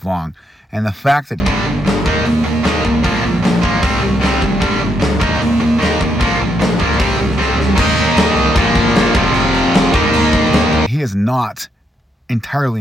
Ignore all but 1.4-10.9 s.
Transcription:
<<
  \new Staff \with { instrumentName = "Distorted electric guitar" } { \clef bass \time 4/4 \key ees \lydian \tempo 4 = 152 <g, d g>8 <g, d>8 <g, d>8 <ees bes ees'>8 <ees bes>8 <ees bes>8 <ees bes ees'>8 <ees bes>8 | <bes, f bes>8 <bes, f>8 <bes, f>8 <bes, f bes>8 <c g c'>8 <c g>8 <c g c'>8 <c g>8 | <g, d g>8 <g, d>8 <g, d>8 <ees bes ees'>8 <ees bes>8 <ees bes>8 <ees bes ees'>8 <ees bes>8 | <bes, f bes>8 <bes, f>8 <bes, f>8 <bes, f bes>8 <c g c'>8 <c g>8 <c g c'>8 <c g>8 |
<ees bes ees'>2 <bes, f bes>4. <f, c f>8~ | <f, c f>4. <ees bes ees'>2~ <ees bes ees'>8 | }
  \new Staff \with { instrumentName = "Distorted electric guitar" } { \clef bass \time 4/4 \key ees \lydian r1 | r1 | r1 | r1 |
<ees bes ees'>2 <bes, f bes>4. <f, c f>8~ | <f, c f>4. <ees bes ees'>2~ <ees bes ees'>8 | }
  \new Staff \with { instrumentName = "Overdriven electric guitar" } { \clef bass \time 4/4 \key ees \lydian <g, d g>8 <g, d>8 <g, d>8 <ees bes ees'>8 <ees bes>8 <ees bes>8 <ees bes ees'>8 <ees bes>8 | <bes, f bes>8 <bes, f>8 <bes, f>8 <bes, f bes>8 <c g c'>8 <c g>8 <c g c'>8 <c g>8 | <g, d g>8 <g, d>8 <g, d>8 <ees bes ees'>8 <ees bes>8 <ees bes>8 <ees bes ees'>8 <ees bes>8 | <bes, f bes>8 <bes, f>8 <bes, f>8 <bes, f bes>8 <c g c'>8 <c g>8 <c g c'>8 <c g>8 |
<ees bes ees'>2 <bes, f bes>4. <f, c f>8~ | <f, c f>4. <ees bes ees'>2~ <ees bes ees'>8 | }
  \new Staff \with { instrumentName = "Sub bass" } { \clef bass \time 4/4 \key ees \lydian g,,8 g,,8 g,,8 ees,8 ees,8 ees,8 ees,8 c,8 | bes,,8 bes,,8 bes,,8 bes,,8 c,8 c,8 c,8 f,,8 | g,,8 g,,8 d,8 ees,8 ees,8 ees,8 ees,8 ees,8 | bes,,8 bes,,8 bes,,8 d,8 c,8 c,8 c,8 d,8 |
ees,4 ees,8 c,8 bes,,8 bes,,8 g,,8 f,,8 | f,,4 f,,8 ees,8 ees,4 ees,8 ees,8 | }
  \new DrumStaff \with { instrumentName = "Drums" } \drummode { \time 4/4 <hho bd>4 <hho sn>8 bd8 hho4 <hho sn>8 bd8 | <hho bd>4 <hho sn>8 bd8 <hho bd>4 <hho sn>8 bd8 | <hho bd>4 <hho sn>8 bd16 sn16 hho4 <hho sn>8 bd8 | <hho bd>4 <hho sn>8 bd16 sn16 <hho bd>8. sn16 sn8 sn8 |
<cymc bd>8 cymc8 <cymc sn>8 cymc8 <cymc bd>8 <cymc bd>16 sn16 <cymc sn>8 <cymc bd>8 | cymc8 cymc8 <cymc sn>8 <cymc bd>8 cymc8 <cymc bd>16 sn16 <cymc sn>8 cymc8 | }
>>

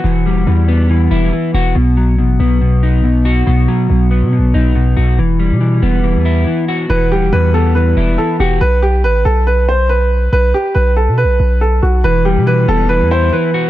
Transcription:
<<
  \new Staff \with { instrumentName = "Grand piano" } { \time 4/4 \key e \minor \tempo 4 = 140 r1 | r1 | r1 | r1 |
b'8 g'8 b'8 a'8 b'4 a'8 g'8 | b'8 g'8 b'8 a'8 b'8 c''8 b'4 | b'8 g'8 b'8 a'8 b'4 a'8 fis'8 | b'8 g'8 b'8 a'8 b'8 c''8 b'4 | }
  \new Staff \with { instrumentName = "Clean electric guitar" } { \clef bass \time 4/4 \key e \minor <e fis'>8 g8 e8 b8 e8 e'8 e8 fis'8 | b,8 fis8 b,8 b8 b,8 dis'8 b,8 fis'8 | b,8 fis8 b,8 b8 b,8 dis'8 b,8 fis'8 | e8 g8 e8 b8 e8 e'8 e8 fis'8 |
e8 g8 e8 b8 e8 e'8 e8 fis'8 | r1 | r1 | e8 g8 e8 b8 e8 e'8 e8 fis'8 | }
  \new Staff \with { instrumentName = "808-style bass" } { \clef bass \time 4/4 \key e \minor e,,8 dis,,16 e,,16 e,4. e,,8 r8 e,,8 | b,,4 a,,8 b,,2~ b,,8 | b,,8 r8 b,,8. b,16. b,,16. b,,4 b,,8 | e,,8. b,8. e,,8. e,8. r4 |
e,,8 dis,,16 e,,16 e,4. e,,8 r8 e,,8 | b,,4 a,,8 b,,2~ b,,8 | b,,8 r8 b,,8. b,16. b,,16. b,,4 b,,8 | e,,8. b,8. e,,8. e,8. r4 | }
>>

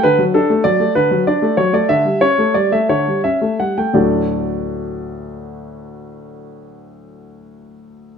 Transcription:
<<
  \new Staff \with { instrumentName = "Grand piano" } { \time 6/8 \key d \major \tempo 4. = 56 b'8 a'8 d''8 b'8 d''8 cis''16 d''16 | e''8 cis''8 d''16 e''16 cis''8 e''8 fis''16 g''16 | <d, a, fis a d' fis' d''>2.~ | <d, a, fis a d' fis' d''>2. | }
  \new Staff \with { instrumentName = "Grand piano" } { \clef bass \time 6/8 \key d \major d16 fis16 d'16 a16 fis16 a16 d16 fis16 d'16 a16 fis16 a16 | d16 g16 cis'16 a16 g16 a16 d16 g16 cis'16 a16 g16 a16 | r2. | r2. | }
>>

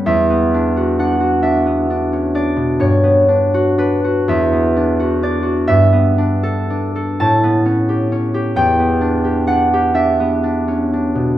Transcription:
\new Staff \with { instrumentName = "Harp" } { \time 6/8 \key e \dorian \tempo 4. = 43 << { <b' e''>4 fis''8 e''4 d''8 | cis''4 b'8 e''4 d''8 | e''4. a''4. | g''4 fis''8 e''4. | } \\ { <e, g e'>16 b16 d'16 fis'16 d'16 fis'16 d'16 b16 d'16 cis'16 d'16 b,16 | g,16 b16 d'16 fis'16 d'16 fis'16 e,16 b16 d'16 fis'16 d'16 fis'16 | g,16 b16 d'16 a'16 d'16 a'16 a,16 b16 cis'16 g'16 cis'16 g'16 | e,16 b16 d'16 g'16 d'16 g'16 d'16 b16 d'16 cis'16 d'16 b,16 | } >> }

